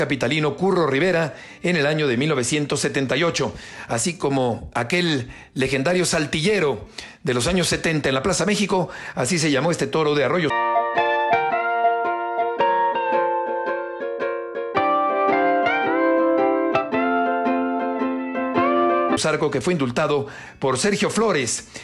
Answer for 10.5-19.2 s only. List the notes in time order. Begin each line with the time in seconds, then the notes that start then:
Already playing: F4 A#4 D5 F5 A#5
10.75 F4 A#4 F5
10.95 F4 A#4 D5 F5 A5
11.31 F4 A#4 F5 G5
11.50 F4 A#4 D5 F5
11.84 F4 A#4 F5
12.04 F4 A#4 D5 F5
12.38 F4 A#4 F5
12.58 F4 A#4 C5 C#5 A#5
12.92 F4 A#4 C5 C#5 A5
13.12 F4 A#4 C5 C#5
13.46 F4 A#4 C#5
13.66 F4 A#4 C5 C#5
14.00 F4 A#4 C#5
14.20 F4 A#4 C5 C#5
14.55 F4 A#4 C#5
14.74 D4 E4 G4 C5 D5
15.09 D4 E4 C5
15.28 D4 E4 G4 C5
15.32 C5 F5
15.63 D4 E4 C5 G5
15.67 A#4
15.83 D4 E4 G4 C5
15.87 E4
16.18 D4 E4 C5
16.37 D4 E4 G4 C5
16.72 D4 E4 G4 C5 E5
16.92 C4 F4 A4 C5 F5
17.26 C4 F4 C5
17.45 C4 F4 A4 C5
17.80 C4 F4 C5
17.96 A4 E5
18.00 C4 F4 C5
18.35 C4 F4 C5
18.54 C4 F4 A4 C5
18.59 D5
18.89 C4 F4 C5
19.09 C4 E4 G4 B4 C5